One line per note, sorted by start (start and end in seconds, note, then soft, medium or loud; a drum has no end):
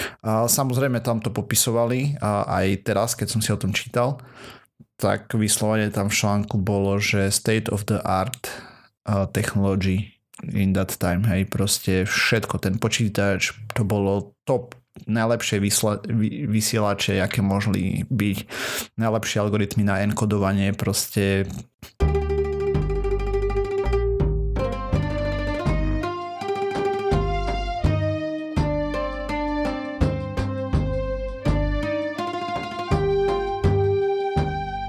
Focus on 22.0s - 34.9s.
22.00 22.76 D2 medium
22.00 22.07 G4 medium
22.00 frame drum medium
22.00 darbuka dum medium
22.08 22.13 G4 medium
22.15 22.20 G4 medium
22.21 22.28 G4 medium
22.21 darbuka ka soft
22.29 22.37 G4 medium
22.38 22.43 G4 medium
22.38 darbuka ka soft
22.44 22.51 G4 medium
22.52 22.59 G4 medium
22.58 22.65 G4 medium
22.58 darbuka ka soft
22.67 22.74 G4 soft
22.74 23.59 G1 medium
22.74 22.81 G4 medium
22.74 frame drum medium
22.74 darbuka dum medium
22.82 22.88 G4 medium
22.89 22.94 G4 medium
22.95 23.03 G4 soft
23.04 23.10 G4 medium
23.11 23.18 G4 medium
23.19 23.25 G4 medium
23.27 23.32 G4 medium
23.33 23.41 G4 medium
23.42 23.48 G4 medium
23.48 23.55 G4 medium
23.48 darbuka ka soft
23.56 23.63 G4 medium
23.65 23.70 G4 medium
23.65 darbuka ka soft
23.71 23.77 G4 medium
23.78 23.84 G4 medium
23.84 24.17 A#1 medium
23.84 23.91 G4 medium
23.84 darbuka tek medium
23.93 24.01 G4 medium
24.03 darbuka ka soft
24.20 24.53 A1 medium
24.20 frame drum medium
24.20 darbuka dum medium
24.39 darbuka ka soft
24.56 24.89 G1 medium
24.56 24.65 C4 medium
24.56 24.70 C5 medium
24.56 darbuka tek medium
24.56 frame drum medium
24.64 24.71 A#3 medium
24.71 24.95 C4 medium
24.71 24.92 C5 medium
24.75 darbuka ka soft
24.93 25.49 G1 medium
24.93 25.01 D4 medium
24.93 25.59 D5 medium
24.93 riq soft
24.93 frame drum medium
24.93 darbuka dum medium
25.02 25.09 D4 medium
25.10 25.17 D4 medium
25.10 riq soft
25.18 25.24 D4 medium
25.25 25.31 D4 medium
25.32 25.37 D4 medium
25.39 25.46 D4 medium
25.47 25.53 D4 medium
25.47 riq soft
25.54 25.59 D4 medium
25.59 25.66 F4 medium
25.59 25.66 F5 medium
25.65 25.94 G1 medium
25.65 26.03 D#4 medium
25.65 26.02 D#5 medium
25.65 riq medium
25.65 frame drum medium
25.65 darbuka dum medium
26.03 26.40 F4 medium
26.03 26.39 F5 medium
26.21 riq soft
26.38 26.47 G4 medium
26.38 27.11 G5 medium
26.48 26.54 G4 medium
26.56 26.61 G4 medium
26.56 riq soft
26.56 darbuka ka soft
26.62 26.69 G4 medium
26.71 26.77 G4 medium
26.71 riq medium
26.76 26.84 G4 medium
26.76 darbuka tek medium
26.76 frame drum medium
26.85 26.92 G4 medium
26.93 26.98 G4 medium
26.93 riq soft
26.93 darbuka ka soft
26.99 27.06 G4 medium
27.11 27.68 G1 medium
27.11 27.81 F4 loud
27.11 27.84 F5 loud
27.11 riq medium
27.11 darbuka dum medium
27.11 frame drum medium
27.47 riq soft
27.47 darbuka tek medium
27.47 frame drum medium
27.66 riq soft
27.83 28.12 G2 medium
27.83 28.56 D#4 medium
27.83 28.45 D#5 medium
27.83 riq medium
27.83 frame drum medium
27.83 darbuka dum loud
28.02 riq soft
28.38 riq soft
28.51 28.57 D#5 medium
28.56 29.69 G1 medium
28.56 28.93 D4 medium
28.56 29.29 D5 medium
28.56 riq medium
28.56 frame drum medium
28.56 darbuka dum medium
28.94 29.29 C4 medium
29.12 riq soft
29.29 29.64 D4 medium
29.29 29.98 D5 medium
29.48 riq soft
29.48 darbuka ka soft
29.65 30.00 C4 medium
29.65 riq medium
29.65 darbuka tek medium
29.84 riq soft
29.84 darbuka ka soft
30.01 30.29 G2 loud
30.01 30.36 C4 medium
30.01 30.38 C5 medium
30.01 riq medium
30.01 frame drum loud
30.01 darbuka dum medium
30.20 riq soft
30.37 30.66 G2 medium
30.37 31.50 C4 medium
30.37 31.43 C5 medium
30.37 riq medium
30.37 frame drum medium
30.58 riq soft
30.73 31.29 G1 medium
30.73 riq soft
30.73 frame drum loud
30.73 darbuka dum medium
30.93 riq soft
30.93 darbuka ka soft
31.28 riq soft
31.45 31.75 G1 medium
31.45 31.82 D4 medium
31.45 32.19 D5 medium
31.45 riq medium
31.45 frame drum medium
31.45 darbuka dum medium
31.83 32.18 D#4 medium
32.02 riq soft
32.18 32.26 F4 medium
32.18 32.92 F5 medium
32.27 32.32 F4 medium
32.33 32.40 F4 medium
32.38 32.47 F4 soft
32.38 riq soft
32.38 darbuka ka soft
32.48 32.55 F4 medium
32.56 32.62 F4 medium
32.56 darbuka tek medium
32.56 frame drum medium
32.63 32.70 F4 medium
32.71 32.78 F4 medium
32.71 riq soft
32.71 darbuka ka soft
32.79 32.86 F4 medium
32.91 33.47 G1 medium
32.91 33.28 G4 medium
32.91 33.62 G5 medium
32.91 riq medium
32.91 frame drum medium
32.91 darbuka dum medium
33.11 riq soft
33.28 33.63 F4 medium
33.28 riq soft
33.28 darbuka tek medium
33.28 frame drum medium
33.47 riq soft
33.63 33.92 G2 medium
33.63 34.88 G4 medium
33.63 34.88 G5 medium
33.63 riq medium
33.63 darbuka dum medium
33.63 frame drum medium
33.84 riq soft
34.01 riq soft
34.01 darbuka ka soft
34.19 riq soft
34.19 darbuka ka soft
34.36 34.88 G1 medium
34.36 riq medium
34.36 darbuka dum medium
34.36 frame drum medium